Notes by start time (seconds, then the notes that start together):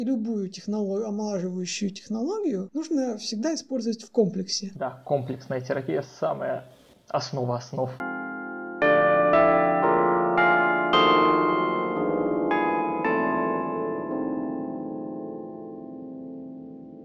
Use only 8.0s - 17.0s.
Already playing: F3 C4 F5
8.82 D3 D5
9.33 E5
9.83 F4 A#4
10.38 F5
10.93 D#3 F#4 A4 C6
11.96 E3 D4 G#4
12.51 G#5
13.04 A3 A5
14.11 C4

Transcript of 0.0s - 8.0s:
и любую технологию, омолаживающую технологию, нужно всегда использовать в комплексе. Да, комплексная терапия самая основа основ